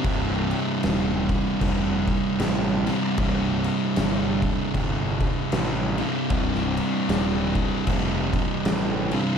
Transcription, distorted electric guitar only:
X:1
M:4/4
L:1/8
Q:"Swing" 1/4=77
K:Cdor
V:1 name="Distorted electric guitar" clef=bass
[C,,G,,C,]6- [C,,G,,C,] [C,,G,,C,] | [C,,G,,C,]6- [C,,G,,C,] [C,,G,,C,] | [C,,G,,C,]6- [C,,G,,C,] [C,,G,,C,] |]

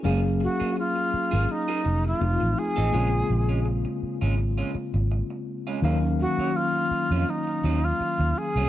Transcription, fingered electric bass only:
X:1
M:4/4
L:1/16
Q:"Swing 16ths" 1/4=83
K:Gblyd
V:1 name="Fingered electric bass" clef=bass
G,,,3 z4 A,,, z2 F,,,2 F,,, =A,,, z A,,, | B,,,2 B,,,4 z A,,,3 z A,,,2 z3 | E,,3 z4 F,, z2 E,,2 z E,, z C,, |]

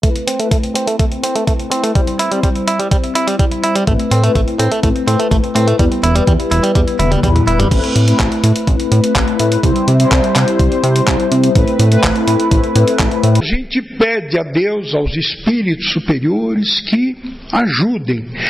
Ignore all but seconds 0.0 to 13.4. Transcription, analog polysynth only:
X:1
M:4/4
L:1/16
Q:1/4=125
K:Am
V:1 name="Analog polysynth"
[A,CEB]3 [A,CEB]12- [A,CEB] | [G,CEc]3 [G,CEc]12- [G,CEc] | [A,CEB]3 [A,CEB]12- [A,CEB] | [G,B,EB]3 [G,B,EB]6- [G,B,EB] [G,B,EB]2 [G,B,EB]4 |
[A,CEB]3 [A,CEB]12- [A,CEB] | [G,CEc]3 [G,CEc]12- [G,CEc] | [A,CEB]3 [A,CEB]12- [A,CEB] |]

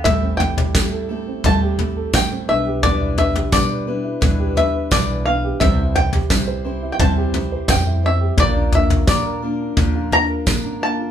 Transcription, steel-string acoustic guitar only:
X:1
M:4/4
L:1/8
Q:1/4=86
K:Am
V:1 name="Steel-string acoustic guitar"
[A,,E,G,CEA] [G,CEA] [G,CEA] [G,CEA] [A,,E,G,CEA] [G,CEA] [G,CEA] [G,DEB] | [B,,E,G,DEB] [G,DEB] [G,DEB] [G,DEB] [B,,E,G,DEB] [G,DEB] [G,DEB] [G,DB] | [C,E,G,CEc] [G,CEc] [G,CEc] [G,CEc] [C,E,G,CEc] [G,CEc] [G,CEc] [G,CEc] | [_B,,F,_B,DF_B] [B,DFB] [B,DFB] [B,DFB] [B,,F,B,DFB] [B,DFB] [B,DFB] [B,DFB] |]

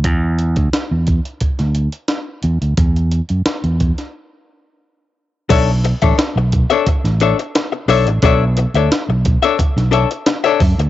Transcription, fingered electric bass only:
X:1
M:4/4
L:1/16
Q:1/4=88
K:Bm
V:1 name="Fingered electric bass" clef=bass
E,,3 D,, z E,,2 z2 D,,2 z3 E,, D,, | E,,3 F,, z E,,2 z8 z | B,,,3 A,,, z B,,,2 z2 A,,,2 z3 B,,, A,,, | B,,,3 D,, z B,,,2 z2 B,,,2 z3 F,, D,, |]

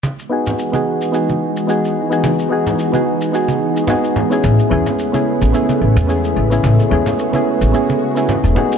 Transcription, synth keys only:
X:1
M:4/4
L:1/16
Q:"Swing 16ths" 1/4=109
K:E
V:1 name="Synth keys"
z2 [B,DFG]3 [B,DFG]3 [B,DFG]4 [B,DFG]3 [B,DFG]- | [B,DFG]2 [B,DFG]3 [B,DFG]3 [B,DFG]4 [B,DFG]3 [B,CEG]- | [B,CEG]2 [B,CEG]3 [B,CEG]3 [B,CEG]4 [B,CEG]3 [B,CEG]- | [B,CEG]2 [B,CEG]3 [B,CEG]3 [B,CEG]3 [B,CEG]3 [B,DFG]2 |]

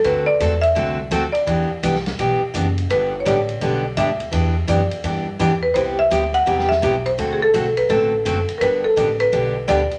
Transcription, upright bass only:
X:1
M:4/4
L:1/8
Q:"Swing" 1/4=168
K:G
V:1 name="Upright bass" clef=bass
D,,2 E,,2 C,,2 D,, z | E,, z C,,2 B,,, z F,,,2 | G,,,2 A,,,2 B,,,2 D,,2 | E,,2 F,, z G,,2 E,,2 |
C,,2 D,,2 E,,2 B,,,2 | D,,2 B,,,2 A,,,2 F,,, z | G,,,2 A,,,2 B,,,2 D,, z |]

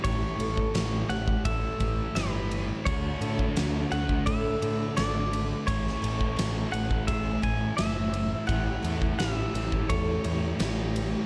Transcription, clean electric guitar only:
X:1
M:4/4
L:1/16
Q:1/4=85
K:A
V:1 name="Clean electric guitar"
c6 f2 e4 B3 z | c6 f2 e4 d3 z | c6 f2 e2 g2 e4 | f4 e4 c4 z4 |]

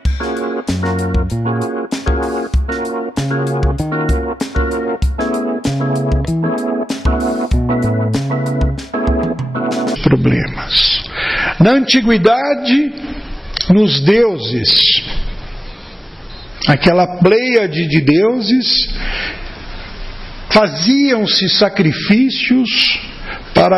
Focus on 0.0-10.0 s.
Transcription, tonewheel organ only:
X:1
M:4/4
L:1/16
Q:1/4=96
K:Gblyd
V:1 name="Tonewheel organ"
z [B,DFGA]3 z [B,DFGB]3 z [B,DFGA]3 z [B,DFGA]3 | z [B,DFGB]3 z [B,DFGA]3 z [B,DFGB]3 z [B,DFGB]3 | z [=A,_CD_F_A]3 z [=A,CDF_A]3 z [=A,CDF_A]3 z [=A,CDFG]3 | z [=A,_CD_F_c]3 z [A,CDFc]3 z [A,CDF_A]3 z [=A,CDFG]3 |]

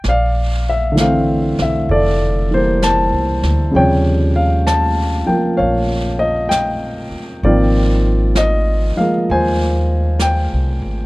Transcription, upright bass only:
X:1
M:4/4
L:1/8
Q:"Swing" 1/4=65
K:Bblyd
V:1 name="Upright bass" clef=bass
B,,,3 =B,,, F,,,2- (3F,,, C,, D,, | _E,,3 z B,,,3 z | _A,,,3 z _E,,2- (3E,, C,, A,,, |]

